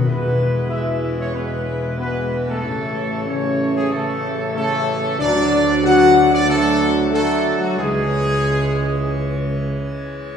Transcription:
<<
  \new Staff \with { instrumentName = "Trumpet section" } { \time 4/4 \key e \mixolydian \tempo 4 = 93 b'4 e''8. cis''16 b'4 b'8. a'16~ | a'4 cis''8. gis'16 a'4 a'4 | d''4 fis''8. d''16 a'4 a'8. fis'16 | gis'2. r4 | }
  \new Staff \with { instrumentName = "Pipe organ" } { \time 4/4 \key e \mixolydian b'1 | cis''1 | d''1 | cis''1 | }
  \new Staff \with { instrumentName = "Pipe organ" } { \clef bass \time 4/4 \key e \mixolydian << { <e e'>1~ | <e e'>1 | <d fis'>1 | <e e'>1 | } \\ { gis1 | a1~ | a1 | gis1 | } >> }
  \new Staff \with { instrumentName = "French horn section" } { \time 4/4 \key e \mixolydian b4 e'8. cis'16 b4 b8. a16~ | a4 cis'8. gis16 a4 a4 | d'4 fis'8. d'16 a4 a8. fis16 | gis2. r4 | }
  \new Staff \with { instrumentName = "Trombone section" } { \clef bass \time 4/4 \key e \mixolydian <b, gis>4 <b, gis>4 <b, gis>4 <b, gis>4 | <cis a>4 <cis a>4 <cis a>4 <cis a>4 | <d fis>4 <d fis>4 <d fis>4 <d fis>4 | <e gis>2.~ <e gis>8 r8 | }
  \new Staff \with { instrumentName = "Tuba" } { \clef bass \time 4/4 \key e \mixolydian e,,1 | a,,1 | d,2.~ d,8 r8 | cis,2.~ cis,8 r8 | }
>>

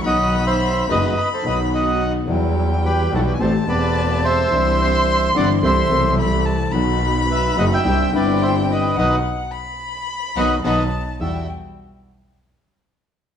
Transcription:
<<
  \new Staff \with { instrumentName = "Violin" } { \time 4/4 \key e \minor \tempo 4 = 108 b''2 b''4. r8 | g''4.~ g''16. gis''32 a''2 | c'''2 c'''4 b''8 a''8 | b''2 g''2 |
fis''4 b''2 a''4 | g''8 r2. r8 | }
  \new Staff \with { instrumentName = "Bandoneon" } { \time 4/4 \key e \minor <dis'' fis''>8. <c'' e''>8. <b' dis''>8. <a' c''>16 <b' dis''>8 <dis'' fis''>8. r16 | r4 <g' b'>8 <fis' a'>16 <g' b'>16 <a' c''>8 <b' d''>4 <c'' e''>8~ | <c'' e''>8 <c'' e''>4 <d'' fis''>8 <c'' e''>4 r4 | r4 <b' e''>8 <dis'' fis''>16 <e'' g''>8. <b' d''>8 <c'' e''>8 <b' dis''>8 |
<b' dis'' fis''>8 r2 <b' dis'' fis''>8 <b' dis'' fis''>8 r8 | e''8 r2. r8 | }
  \new Staff \with { instrumentName = "String section" } { \time 4/4 \key e \minor <dis fis fis'>4. <b dis' fis'>8 r8 <b dis' fis'>4. | <fis g e'>4. <g e' fis'>8 <a c' g'>8 <a c' g'>4. | <c' d' e'>4. <c' d' e'>8 <a c' e'>8 <a c' e'>4. | <b dis' fis'>4. <b dis' fis'>8 <c' d' e'>8 <c' d' e'>4. |
<b dis' fis'>8 r2 <b dis' fis'>8 <b dis' fis'>8 r8 | <g e' fis'>8 r2. r8 | }
  \new Staff \with { instrumentName = "Grand piano" } { \clef bass \time 4/4 \key e \minor <b,, b, dis fis fis'>4. <fis,, fis, dis fis b fis'>8 r8 <b,, b, dis fis b fis'>4. | <e, e fis g b>4. <b,, b, e g b fis'>8 <a,, a, e a c' g'>8 <e,, e, e a c' g'>4. | <c, c e c' d' g'>4. <g,, g, e c' d' g'>8 <c, c e a c' a'>8 <c, c e a c' a'>4. | <b,, b, dis fis b fis'>4. <fis,, fis, dis fis b fis'>8 <c, c d g c' e'>8 <g,, g, d g c' e'>4. |
<b, dis fis>8 r2 <b, dis fis>8 <b, dis fis>8 r8 | <e, g e' fis'>8 r2. r8 | }
  \new Staff \with { instrumentName = "Double bass" } { \clef bass \time 4/4 \key e \minor b,,4. fis,,8 r8 b,,4. | e,4. b,,8 a,,8 e,,4. | c,4. g,,8 c,8 c,4. | b,,4. fis,,8 c,8 g,,4. |
b,,8 r2 b,,8 b,,8 r8 | e,8 r2. r8 | }
>>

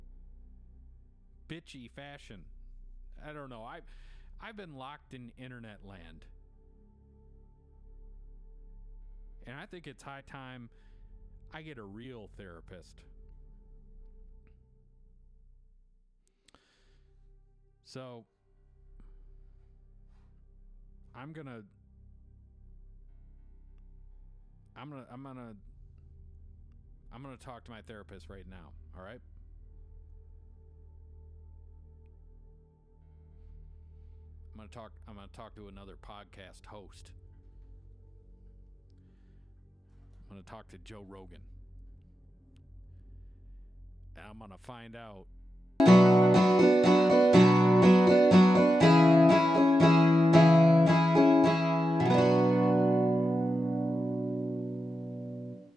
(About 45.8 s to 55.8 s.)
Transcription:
\new Staff \with { instrumentName = "Twelve-string acoustic guitar" } { \time 3/4 \key b \dorian \tempo 4 = 113 <b, fis b d' fis'>4 <fis b d' fis'>8 <b d' fis'>8 <fis b d' fis'>8 <b d' fis'>8 | <b, fis b d' fis'>4 <fis b d' fis'>8 <b d' fis'>8 <fis b d' fis'>8 <b d' fis'>8 | <cis e cis' e' gis'>4 <e cis' e' gis'>8 <cis' e' gis'>8 <e cis' e' gis'>4 | <cis e cis' e' gis'>4 <e cis' e' gis'>8 <cis' e' gis'>8 <e cis' e' gis'>4 |
<b, fis b d' fis'>2.~ | <b, fis b d' fis'>2. | }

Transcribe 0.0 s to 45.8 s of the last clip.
bitchy fashion. I don't know. I've I've been locked in internet land. And I think it's high time I get a real therapist. So I'm gonna I'm gonna I'm gonna I'm gonna talk to my therapist right now, alright? I'm gonna talk I'm gonna talk to another podcast host. I'm gonna talk to Joe Rogan. And I'm gonna find out